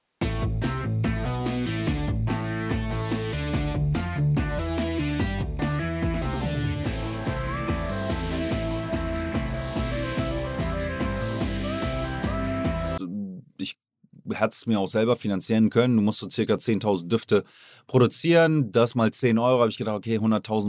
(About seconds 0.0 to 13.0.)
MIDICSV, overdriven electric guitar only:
0, 0, Header, 1, 2, 480
1, 0, Start_track
1, 0, Key_signature, 0, "minor"
1, 0, Tempo, 414365
1, 239, Time_signature, 4, 2, 24, 8
1, 15036, End_track
2, 0, Start_track
2, 0, Title_t, "Overdriven electric guitar"
2, 0, Program_c, 0, 29
2, 249, Note_on_c, 0, 45, 86
2, 262, Note_on_c, 0, 57, 116
2, 475, Note_off_c, 0, 45, 0
2, 484, Note_off_c, 0, 57, 0
2, 489, Note_on_c, 0, 45, 72
2, 677, Note_off_c, 0, 45, 0
2, 716, Note_on_c, 0, 48, 84
2, 723, Note_on_c, 0, 60, 91
2, 952, Note_off_c, 0, 48, 0
2, 956, Note_off_c, 0, 60, 0
2, 965, Note_on_c, 0, 45, 74
2, 1157, Note_off_c, 0, 45, 0
2, 1205, Note_on_c, 0, 45, 87
2, 1212, Note_on_c, 0, 57, 118
2, 1438, Note_off_c, 0, 45, 0
2, 1442, Note_off_c, 0, 57, 0
2, 1443, Note_on_c, 0, 47, 98
2, 1457, Note_on_c, 0, 59, 98
2, 1918, Note_off_c, 0, 47, 0
2, 1922, Note_on_c, 0, 45, 97
2, 1926, Note_off_c, 0, 59, 0
2, 1932, Note_on_c, 0, 57, 98
2, 2159, Note_off_c, 0, 45, 0
2, 2163, Note_off_c, 0, 57, 0
2, 2173, Note_on_c, 0, 50, 91
2, 2181, Note_on_c, 0, 62, 107
2, 2397, Note_off_c, 0, 50, 0
2, 2402, Note_on_c, 0, 45, 68
2, 2409, Note_off_c, 0, 62, 0
2, 2598, Note_off_c, 0, 45, 0
2, 2634, Note_on_c, 0, 45, 102
2, 2648, Note_on_c, 0, 57, 95
2, 3109, Note_off_c, 0, 57, 0
2, 3117, Note_off_c, 0, 45, 0
2, 3123, Note_on_c, 0, 57, 90
2, 3131, Note_on_c, 0, 69, 103
2, 3360, Note_on_c, 0, 45, 99
2, 3361, Note_off_c, 0, 57, 0
2, 3365, Note_off_c, 0, 69, 0
2, 3374, Note_on_c, 0, 57, 107
2, 3841, Note_off_c, 0, 45, 0
2, 3848, Note_off_c, 0, 57, 0
2, 3856, Note_on_c, 0, 50, 93
2, 3865, Note_on_c, 0, 62, 97
2, 4085, Note_off_c, 0, 50, 0
2, 4089, Note_off_c, 0, 62, 0
2, 4099, Note_on_c, 0, 50, 93
2, 4103, Note_on_c, 0, 62, 98
2, 4331, Note_off_c, 0, 50, 0
2, 4333, Note_off_c, 0, 62, 0
2, 4347, Note_on_c, 0, 50, 66
2, 4534, Note_off_c, 0, 50, 0
2, 4582, Note_on_c, 0, 65, 112
2, 4584, Note_on_c, 0, 53, 84
2, 4813, Note_off_c, 0, 65, 0
2, 4814, Note_off_c, 0, 53, 0
2, 4841, Note_on_c, 0, 50, 68
2, 5022, Note_off_c, 0, 50, 0
2, 5078, Note_on_c, 0, 50, 100
2, 5087, Note_on_c, 0, 62, 121
2, 5301, Note_off_c, 0, 50, 0
2, 5306, Note_off_c, 0, 62, 0
2, 5315, Note_on_c, 0, 52, 93
2, 5325, Note_on_c, 0, 64, 109
2, 5776, Note_off_c, 0, 52, 0
2, 5781, Note_on_c, 0, 50, 87
2, 5785, Note_off_c, 0, 64, 0
2, 5793, Note_on_c, 0, 62, 91
2, 6013, Note_off_c, 0, 50, 0
2, 6014, Note_on_c, 0, 55, 94
2, 6019, Note_off_c, 0, 62, 0
2, 6024, Note_on_c, 0, 67, 107
2, 6235, Note_on_c, 0, 50, 71
2, 6250, Note_off_c, 0, 55, 0
2, 6255, Note_off_c, 0, 67, 0
2, 6440, Note_off_c, 0, 50, 0
2, 6478, Note_on_c, 0, 50, 86
2, 6483, Note_on_c, 0, 62, 94
2, 6705, Note_off_c, 0, 50, 0
2, 6710, Note_off_c, 0, 62, 0
2, 6710, Note_on_c, 0, 52, 98
2, 6714, Note_on_c, 0, 64, 105
2, 7198, Note_off_c, 0, 52, 0
2, 7200, Note_off_c, 0, 64, 0
2, 7205, Note_on_c, 0, 48, 96
2, 7212, Note_on_c, 0, 60, 104
2, 7422, Note_off_c, 0, 48, 0
2, 7427, Note_on_c, 0, 50, 89
2, 7441, Note_off_c, 0, 60, 0
2, 7446, Note_on_c, 0, 62, 96
2, 7915, Note_on_c, 0, 45, 92
2, 7917, Note_off_c, 0, 50, 0
2, 7926, Note_on_c, 0, 52, 84
2, 7927, Note_off_c, 0, 62, 0
2, 7935, Note_on_c, 0, 57, 99
2, 7948, Note_on_c, 0, 64, 100
2, 7949, Note_on_c, 0, 60, 97
2, 8153, Note_off_c, 0, 64, 0
2, 8158, Note_on_c, 0, 64, 65
2, 8172, Note_off_c, 0, 60, 0
2, 8177, Note_on_c, 0, 60, 69
2, 8182, Note_off_c, 0, 57, 0
2, 8186, Note_on_c, 0, 57, 58
2, 8402, Note_off_c, 0, 52, 0
2, 8406, Note_on_c, 0, 52, 69
2, 8418, Note_off_c, 0, 57, 0
2, 8422, Note_on_c, 0, 57, 65
2, 8425, Note_off_c, 0, 60, 0
2, 8429, Note_on_c, 0, 60, 75
2, 8430, Note_off_c, 0, 64, 0
2, 8435, Note_on_c, 0, 64, 83
2, 8873, Note_off_c, 0, 45, 0
2, 8878, Note_on_c, 0, 45, 88
2, 8881, Note_off_c, 0, 52, 0
2, 8886, Note_on_c, 0, 52, 94
2, 8887, Note_off_c, 0, 57, 0
2, 8900, Note_off_c, 0, 60, 0
2, 8901, Note_on_c, 0, 57, 103
2, 8904, Note_on_c, 0, 60, 101
2, 8911, Note_off_c, 0, 64, 0
2, 8916, Note_on_c, 0, 64, 100
2, 9105, Note_off_c, 0, 64, 0
2, 9110, Note_on_c, 0, 64, 83
2, 9131, Note_off_c, 0, 60, 0
2, 9134, Note_off_c, 0, 57, 0
2, 9136, Note_on_c, 0, 60, 73
2, 9148, Note_on_c, 0, 57, 62
2, 9361, Note_off_c, 0, 52, 0
2, 9365, Note_on_c, 0, 52, 69
2, 9368, Note_off_c, 0, 57, 0
2, 9370, Note_off_c, 0, 45, 0
2, 9382, Note_on_c, 0, 57, 74
2, 9387, Note_off_c, 0, 60, 0
2, 9391, Note_on_c, 0, 60, 73
2, 9398, Note_off_c, 0, 64, 0
2, 9403, Note_on_c, 0, 64, 74
2, 9603, Note_off_c, 0, 64, 0
2, 9608, Note_on_c, 0, 64, 66
2, 9625, Note_off_c, 0, 60, 0
2, 9630, Note_on_c, 0, 60, 56
2, 9636, Note_off_c, 0, 57, 0
2, 9650, Note_on_c, 0, 57, 54
2, 9841, Note_on_c, 0, 45, 87
2, 9846, Note_off_c, 0, 57, 0
2, 9851, Note_off_c, 0, 52, 0
2, 9856, Note_on_c, 0, 52, 99
2, 9860, Note_on_c, 0, 57, 96
2, 9864, Note_off_c, 0, 64, 0
2, 9867, Note_off_c, 0, 60, 0
2, 9869, Note_on_c, 0, 64, 95
2, 9872, Note_on_c, 0, 60, 90
2, 10083, Note_off_c, 0, 64, 0
2, 10088, Note_on_c, 0, 64, 61
2, 10101, Note_off_c, 0, 60, 0
2, 10106, Note_on_c, 0, 60, 60
2, 10109, Note_off_c, 0, 57, 0
2, 10123, Note_on_c, 0, 57, 56
2, 10330, Note_off_c, 0, 52, 0
2, 10331, Note_off_c, 0, 45, 0
2, 10334, Note_off_c, 0, 57, 0
2, 10335, Note_on_c, 0, 52, 74
2, 10348, Note_on_c, 0, 57, 65
2, 10359, Note_off_c, 0, 60, 0
2, 10364, Note_on_c, 0, 60, 74
2, 10365, Note_off_c, 0, 64, 0
2, 10370, Note_on_c, 0, 64, 80
2, 10790, Note_on_c, 0, 45, 86
2, 10800, Note_off_c, 0, 52, 0
2, 10802, Note_off_c, 0, 57, 0
2, 10804, Note_on_c, 0, 52, 99
2, 10809, Note_off_c, 0, 60, 0
2, 10813, Note_on_c, 0, 60, 88
2, 10816, Note_on_c, 0, 57, 102
2, 10820, Note_off_c, 0, 64, 0
2, 10824, Note_on_c, 0, 64, 102
2, 11046, Note_off_c, 0, 64, 0
2, 11051, Note_on_c, 0, 64, 83
2, 11059, Note_off_c, 0, 60, 0
2, 11064, Note_on_c, 0, 60, 77
2, 11065, Note_off_c, 0, 57, 0
2, 11079, Note_on_c, 0, 57, 65
2, 11284, Note_off_c, 0, 45, 0
2, 11298, Note_off_c, 0, 52, 0
2, 11302, Note_on_c, 0, 52, 77
2, 11304, Note_off_c, 0, 57, 0
2, 11318, Note_on_c, 0, 57, 81
2, 11323, Note_off_c, 0, 60, 0
2, 11328, Note_on_c, 0, 60, 72
2, 11334, Note_off_c, 0, 64, 0
2, 11339, Note_on_c, 0, 64, 88
2, 11533, Note_off_c, 0, 64, 0
2, 11538, Note_on_c, 0, 64, 69
2, 11542, Note_off_c, 0, 60, 0
2, 11547, Note_on_c, 0, 60, 62
2, 11554, Note_off_c, 0, 57, 0
2, 11568, Note_on_c, 0, 57, 54
2, 11762, Note_off_c, 0, 52, 0
2, 11763, Note_on_c, 0, 48, 87
2, 11767, Note_on_c, 0, 52, 95
2, 11778, Note_off_c, 0, 57, 0
2, 11782, Note_off_c, 0, 60, 0
2, 11786, Note_on_c, 0, 60, 94
2, 11788, Note_on_c, 0, 55, 104
2, 11794, Note_off_c, 0, 64, 0
2, 11799, Note_on_c, 0, 64, 110
2, 12000, Note_off_c, 0, 64, 0
2, 12005, Note_on_c, 0, 64, 67
2, 12018, Note_off_c, 0, 60, 0
2, 12022, Note_on_c, 0, 60, 68
2, 12031, Note_off_c, 0, 55, 0
2, 12035, Note_on_c, 0, 55, 51
2, 12249, Note_off_c, 0, 52, 0
2, 12254, Note_on_c, 0, 52, 72
2, 12257, Note_off_c, 0, 55, 0
2, 12261, Note_on_c, 0, 55, 76
2, 12271, Note_off_c, 0, 60, 0
2, 12276, Note_on_c, 0, 60, 77
2, 12283, Note_off_c, 0, 64, 0
2, 12287, Note_on_c, 0, 64, 87
2, 12727, Note_off_c, 0, 48, 0
2, 12731, Note_on_c, 0, 48, 96
2, 12732, Note_off_c, 0, 52, 0
2, 12737, Note_on_c, 0, 52, 97
2, 12742, Note_off_c, 0, 55, 0
2, 12747, Note_on_c, 0, 55, 98
2, 12753, Note_off_c, 0, 60, 0
2, 12758, Note_on_c, 0, 60, 105
2, 12762, Note_off_c, 0, 64, 0
2, 12766, Note_on_c, 0, 64, 107
2, 12974, Note_off_c, 0, 64, 0
2, 12978, Note_on_c, 0, 64, 79
2, 12982, Note_off_c, 0, 60, 0
2, 12987, Note_on_c, 0, 60, 68
2, 13004, Note_off_c, 0, 55, 0
2, 13009, Note_on_c, 0, 55, 63
2, 13185, Note_off_c, 0, 52, 0
2, 13189, Note_on_c, 0, 52, 73
2, 13200, Note_off_c, 0, 55, 0
2, 13204, Note_on_c, 0, 55, 67
2, 13209, Note_off_c, 0, 60, 0
2, 13214, Note_on_c, 0, 60, 83
2, 13217, Note_off_c, 0, 64, 0
2, 13222, Note_on_c, 0, 64, 82
2, 13422, Note_off_c, 0, 64, 0
2, 13427, Note_on_c, 0, 64, 68
2, 13441, Note_off_c, 0, 60, 0
2, 13446, Note_on_c, 0, 60, 58
2, 13459, Note_off_c, 0, 55, 0
2, 13464, Note_on_c, 0, 55, 57
2, 13678, Note_off_c, 0, 48, 0
2, 13683, Note_on_c, 0, 48, 94
2, 13691, Note_off_c, 0, 55, 0
2, 13692, Note_off_c, 0, 52, 0
2, 13696, Note_on_c, 0, 52, 96
2, 13696, Note_on_c, 0, 55, 103
2, 13699, Note_off_c, 0, 60, 0
2, 13704, Note_on_c, 0, 60, 106
2, 13714, Note_off_c, 0, 64, 0
2, 13719, Note_on_c, 0, 64, 107
2, 13919, Note_off_c, 0, 64, 0
2, 13924, Note_on_c, 0, 64, 67
2, 13945, Note_off_c, 0, 60, 0
2, 13946, Note_off_c, 0, 55, 0
2, 13950, Note_on_c, 0, 60, 64
2, 13951, Note_on_c, 0, 55, 55
2, 14152, Note_off_c, 0, 52, 0
2, 14156, Note_on_c, 0, 52, 71
2, 14159, Note_off_c, 0, 55, 0
2, 14164, Note_on_c, 0, 55, 79
2, 14168, Note_off_c, 0, 60, 0
2, 14172, Note_on_c, 0, 60, 75
2, 14182, Note_off_c, 0, 64, 0
2, 14186, Note_on_c, 0, 64, 70
2, 14646, Note_off_c, 0, 48, 0
2, 14651, Note_on_c, 0, 48, 84
2, 14653, Note_off_c, 0, 52, 0
2, 14658, Note_on_c, 0, 52, 91
2, 14660, Note_off_c, 0, 55, 0
2, 14663, Note_off_c, 0, 60, 0
2, 14665, Note_on_c, 0, 55, 107
2, 14668, Note_on_c, 0, 60, 100
2, 14677, Note_off_c, 0, 64, 0
2, 14682, Note_on_c, 0, 64, 99
2, 14876, Note_off_c, 0, 64, 0
2, 14880, Note_on_c, 0, 64, 75
2, 14889, Note_off_c, 0, 60, 0
2, 14894, Note_on_c, 0, 60, 72
2, 14912, Note_off_c, 0, 55, 0
2, 14917, Note_on_c, 0, 55, 64
2, 15036, Note_off_c, 0, 48, 0
2, 15036, Note_off_c, 0, 52, 0
2, 15036, Note_off_c, 0, 55, 0
2, 15036, Note_off_c, 0, 60, 0
2, 15036, Note_off_c, 0, 64, 0
2, 15036, End_track
0, 0, End_of_file